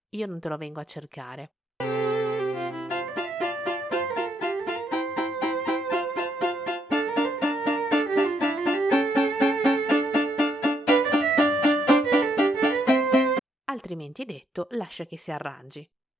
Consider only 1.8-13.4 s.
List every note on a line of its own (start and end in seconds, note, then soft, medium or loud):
1.80 2.71 C3 soft
1.80 2.62 G4 soft
1.80 2.66 C5 soft
1.87 2.41 A4 medium
2.39 2.56 G4 soft
2.56 2.73 F4 soft
2.73 2.89 E4 soft
2.90 2.98 F4 soft
2.90 3.09 C5 medium
2.90 2.99 F5 soft
2.90 2.98 A5 soft
3.08 3.25 D5 medium
3.16 3.24 F4 soft
3.16 3.25 F5 soft
3.16 3.25 A5 soft
3.26 3.43 E5 medium
3.40 3.48 F4 soft
3.40 3.91 D5 medium
3.40 3.51 F5 soft
3.40 3.50 A5 soft
3.66 3.74 F4 soft
3.66 3.75 F5 soft
3.66 3.75 A5 soft
3.91 3.99 F4 medium
3.91 4.11 C5 medium
3.91 4.01 F5 soft
3.91 4.00 A5 soft
4.10 4.27 A#4 medium
4.16 4.24 F4 soft
4.16 4.25 F5 soft
4.16 4.24 A5 soft
4.26 4.41 A4 medium
4.41 4.50 F4 soft
4.41 4.61 G4 medium
4.41 4.51 F5 soft
4.41 4.49 A5 soft
4.59 4.77 A4 medium
4.67 4.75 F4 soft
4.67 4.77 F5 soft
4.67 4.76 A5 soft
4.75 4.91 A#4 medium
4.91 5.00 E4 soft
4.91 6.63 C5 medium
4.91 5.01 G5 soft
4.91 4.99 A#5 soft
5.16 5.25 E4 medium
5.16 5.25 G5 soft
5.16 5.24 A#5 soft
5.41 5.50 E4 medium
5.41 5.49 G5 soft
5.41 5.50 A#5 soft
5.65 5.75 E4 medium
5.65 5.76 G5 soft
5.65 5.73 A#5 soft
5.90 6.00 F4 medium
5.90 6.01 F5 soft
5.90 5.98 A5 medium
6.16 6.24 F4 soft
6.16 6.26 F5 soft
6.16 6.25 A5 medium
6.41 6.49 F4 medium
6.41 6.51 F5 medium
6.41 6.50 A5 soft
6.67 6.75 F4 soft
6.67 6.75 F5 soft
6.67 6.75 A5 soft
6.91 6.99 D4 medium
6.91 7.10 A4 medium
6.91 7.00 F5 medium
6.91 7.00 A5 medium
7.08 7.26 A#4 medium
7.16 7.24 D4 medium
7.16 7.25 F5 medium
7.16 7.24 A5 soft
7.25 7.40 C5 medium
7.41 7.50 D4 medium
7.41 7.92 A#4 medium
7.41 7.50 F5 medium
7.41 7.51 A5 medium
7.66 7.74 D4 medium
7.66 7.75 F5 medium
7.66 7.75 A5 soft
7.91 7.99 D4 medium
7.91 8.08 A4 medium
7.91 7.99 F5 medium
7.91 8.00 A5 medium
8.09 8.27 G4 medium
8.16 8.24 D4 medium
8.16 8.25 F5 soft
8.16 8.25 A5 medium
8.25 8.40 F4 medium
8.41 8.49 D4 medium
8.41 8.59 E4 medium
8.41 8.51 F5 medium
8.41 8.49 A5 medium
8.57 8.75 F4 medium
8.66 8.74 D4 medium
8.66 8.75 F5 medium
8.66 8.74 A5 medium
8.74 8.91 G4 medium
8.90 9.00 C#4 medium
8.90 10.64 A4 medium
8.90 8.99 G5 medium
8.90 8.99 A5 medium
9.15 9.23 C#4 medium
9.15 9.24 G5 medium
9.15 9.23 A5 medium
9.40 9.49 C#4 medium
9.40 9.49 G5 medium
9.40 9.48 A5 medium
9.64 9.72 C#4 medium
9.64 9.73 G5 medium
9.64 9.73 A5 medium
9.89 9.98 D4 medium
9.89 9.97 F5 medium
9.89 9.97 A5 medium
10.14 10.22 D4 medium
10.14 10.22 F5 medium
10.14 10.22 A5 medium
10.38 10.46 D4 medium
10.38 10.47 F5 medium
10.38 10.46 A5 medium
10.62 10.72 D4 medium
10.62 10.71 F5 medium
10.62 10.70 A5 medium
10.87 10.96 D4 medium
10.87 11.04 B4 loud
10.87 10.96 F5 medium
10.87 10.95 G5 medium
11.05 11.12 D5 loud
11.11 11.21 D4 medium
11.11 11.21 F5 medium
11.11 11.19 G5 medium
11.22 11.39 E5 loud
11.37 11.45 D4 medium
11.37 11.88 D5 loud
11.37 11.47 F5 medium
11.37 11.46 G5 medium
11.62 11.72 D4 medium
11.62 11.71 F5 medium
11.62 11.70 G5 medium
11.87 11.97 D4 medium
11.87 11.95 C5 loud
11.87 11.95 F5 medium
11.87 11.95 G5 medium
12.06 12.24 B4 loud
12.12 12.20 D4 medium
12.12 12.20 F5 medium
12.12 12.20 G5 medium
12.22 12.38 A4 medium
12.37 12.45 D4 medium
12.37 12.45 G4 loud
12.37 12.46 F5 medium
12.37 12.46 G5 medium
12.56 12.72 A4 loud
12.62 12.70 D4 medium
12.62 12.71 F5 medium
12.62 12.71 G5 medium
12.72 12.88 B4 medium
12.87 12.95 C4 medium
12.87 13.39 C5 loud
12.87 12.96 E5 medium
12.87 12.95 G5 medium
13.12 13.20 C4 medium
13.12 13.21 E5 medium
13.12 13.21 G5 medium